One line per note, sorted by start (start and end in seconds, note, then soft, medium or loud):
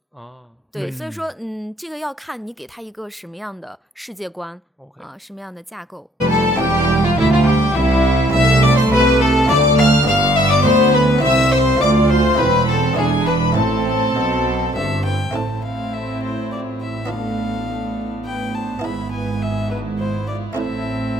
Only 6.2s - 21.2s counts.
6.20 6.59 F1 medium
6.20 6.56 F2 medium
6.20 6.59 F2 medium
6.20 6.59 G3 medium
6.20 6.56 D4 medium
6.20 6.57 G4 medium
6.20 6.30 B4 loud
6.20 6.32 B4 loud
6.20 6.31 B5 loud
6.31 6.60 A4 medium
6.31 6.60 A5 loud
6.56 8.28 C4 medium
6.56 8.29 E4 medium
6.56 8.29 G4 medium
6.56 7.04 G5 loud
6.60 7.17 E1 loud
6.60 7.14 E2 medium
6.60 7.18 E2 loud
6.60 7.17 G3 medium
6.60 7.06 G4 medium
6.60 7.03 G4 loud
7.04 7.18 F4 medium
7.04 7.19 F5 loud
7.18 7.72 D2 medium
7.18 7.75 D2 medium
7.18 7.75 G3 medium
7.18 7.32 E4 loud
7.18 7.25 E4 loud
7.18 7.33 E5 loud
7.32 7.48 F4 medium
7.32 7.39 F4 medium
7.32 7.48 F5 loud
7.46 7.77 G4 loud
7.46 7.56 G4 medium
7.46 7.76 G5 loud
7.76 8.33 C2 loud
7.76 8.31 C2 medium
7.76 8.33 G3 medium
7.76 8.33 E4 loud
7.76 8.34 E5 loud
8.30 9.44 C4 medium
8.30 9.45 E4 medium
8.30 9.46 A4 medium
8.30 8.64 E5 loud
8.34 8.91 C2 loud
8.34 8.88 C2 medium
8.34 8.91 C2 loud
8.34 9.48 A3 medium
8.34 8.63 E5 loud
8.34 8.63 E6 loud
8.63 8.77 D5 loud
8.63 8.78 D5 loud
8.63 8.77 D6 loud
8.77 8.83 C5 medium
8.77 8.92 C5 loud
8.77 8.92 C6 loud
8.91 9.49 C2 medium
8.91 9.49 C3 medium
8.91 9.46 C3 medium
8.91 9.20 B4 loud
8.91 9.23 B4 loud
8.91 9.01 B5 loud
9.21 9.29 A4 medium
9.21 9.49 A4 loud
9.21 9.50 A5 loud
9.46 10.08 D2 medium
9.46 10.04 A3 medium
9.46 10.06 A3 medium
9.46 10.05 F4 medium
9.46 10.05 A4 medium
9.46 9.57 D5 loud
9.50 10.04 D2 medium
9.50 10.08 D2 medium
9.50 9.78 D5 loud
9.50 9.79 D6 loud
9.78 9.86 F5 loud
9.78 10.06 F5 loud
9.78 10.07 F6 loud
10.03 10.64 G2 loud
10.03 11.18 B3 medium
10.03 11.18 D4 medium
10.03 11.19 G4 medium
10.08 10.65 G1 loud
10.08 10.62 G2 medium
10.08 11.23 B3 medium
10.08 10.36 F5 loud
10.08 10.38 F5 loud
10.08 10.16 F6 loud
10.36 10.50 E5 loud
10.36 10.51 E5 loud
10.36 10.51 E6 loud
10.51 10.64 D5 loud
10.51 10.66 D5 loud
10.51 10.66 D6 loud
10.65 11.19 D2 medium
10.65 11.23 D2 medium
10.65 11.24 D2 medium
10.65 10.96 C5 loud
10.65 10.94 C5 loud
10.65 10.95 C6 loud
10.94 11.22 B4 loud
10.94 11.24 B4 loud
10.94 11.02 B5 loud
11.19 11.77 C4 medium
11.19 11.78 E4 medium
11.19 11.79 G4 medium
11.23 11.77 C2 medium
11.23 11.80 C2 medium
11.23 11.81 C4 medium
11.23 11.54 E5 loud
11.23 11.32 E5 loud
11.23 11.52 E6 loud
11.52 11.82 C5 loud
11.52 11.81 C5 medium
11.52 11.82 C6 loud
11.77 12.33 A3 medium
11.77 12.36 F4 medium
11.77 12.11 D5 medium
11.81 12.38 D2 medium
11.81 12.35 D2 medium
11.81 12.38 D2 loud
11.81 12.38 F4 medium
11.81 12.11 D5 loud
11.81 11.89 D6 loud
12.10 12.41 C5 loud
12.10 12.39 C5 loud
12.10 12.39 C6 loud
12.35 12.94 A3 medium
12.35 12.94 C4 medium
12.35 12.95 E4 medium
12.39 12.97 E1 medium
12.39 12.94 E2 medium
12.39 12.97 E2 medium
12.39 12.98 C4 medium
12.39 12.67 B4 medium
12.39 12.69 B4 loud
12.39 12.68 B5 loud
12.68 12.97 A4 medium
12.68 12.98 A4 medium
12.68 12.98 A5 loud
12.93 13.53 B3 medium
12.93 13.53 D4 medium
12.93 13.54 E4 medium
12.93 13.26 G#5 loud
12.97 13.56 E1 medium
12.97 13.53 E2 medium
12.97 13.56 E2 medium
12.97 13.57 D4 medium
12.97 13.06 G#4 medium
12.97 13.27 G#4 medium
13.27 13.35 B4 medium
13.27 13.57 B4 medium
13.27 13.57 B5 loud
13.52 14.16 A2 medium
13.52 15.29 A3 soft
13.52 15.30 C4 medium
13.52 15.30 E4 medium
13.52 14.73 A5 loud
13.57 14.16 A1 medium
13.57 14.12 A2 medium
13.57 15.11 C4 medium
13.57 15.05 A4 medium
13.57 14.73 A4 medium
14.16 14.75 B1 medium
14.16 14.74 B2 medium
14.16 14.72 B2 medium
14.75 15.34 G1 medium
14.75 15.33 G2 medium
14.75 15.31 G2 medium
14.75 15.04 A4 medium
14.75 15.03 E5 medium
15.05 15.13 B4 medium
15.05 15.36 G5 medium
15.31 18.80 A1 soft
15.31 18.80 A2 soft
15.31 17.04 A3 soft
15.31 17.05 C4 soft
15.31 17.05 E4 soft
15.31 17.06 E4 soft
15.31 15.64 C5 soft
15.31 15.64 A5 medium
15.35 18.80 A2 soft
15.35 17.06 C4 soft
15.63 15.93 A4 soft
15.63 15.95 F5 medium
15.94 16.22 A4 soft
15.94 16.22 E5 medium
16.23 16.31 E4 soft
16.23 16.51 C5 medium
16.52 16.80 F4 soft
16.52 16.60 D5 medium
16.81 17.10 G4 medium
16.81 17.11 E5 medium
17.06 18.78 B3 soft
17.06 20.53 B3 soft
17.06 18.78 D4 soft
17.06 18.79 F4 soft
17.10 18.80 D4 soft
17.10 18.09 A4 medium
17.10 18.11 F5 medium
18.25 18.53 B4 medium
18.25 18.56 G5 medium
18.54 18.84 C5 soft
18.54 18.86 A5 medium
18.79 20.51 B3 soft
18.79 20.52 E4 soft
18.84 20.58 G#1 medium
18.84 20.58 G#2 soft
18.84 20.54 G#2 soft
18.84 21.19 E4 soft
18.84 19.12 E5 medium
18.84 19.11 B5 medium
19.12 19.41 B4 medium
19.12 19.44 G#5 medium
19.41 19.70 G#4 medium
19.41 19.70 E5 medium
19.70 19.99 D4 soft
19.70 19.79 B4 medium
19.98 20.27 E4 soft
19.98 20.27 C5 medium
20.28 20.57 F4 medium
20.28 20.36 D5 medium
20.53 21.19 A3 soft
20.53 21.19 C4 soft
20.53 21.19 E4 soft
20.57 21.19 A1 medium
20.57 21.19 A2 medium
20.57 21.19 A2 soft
20.57 21.19 C4 medium
20.57 21.19 A4 medium
20.57 21.19 E5 medium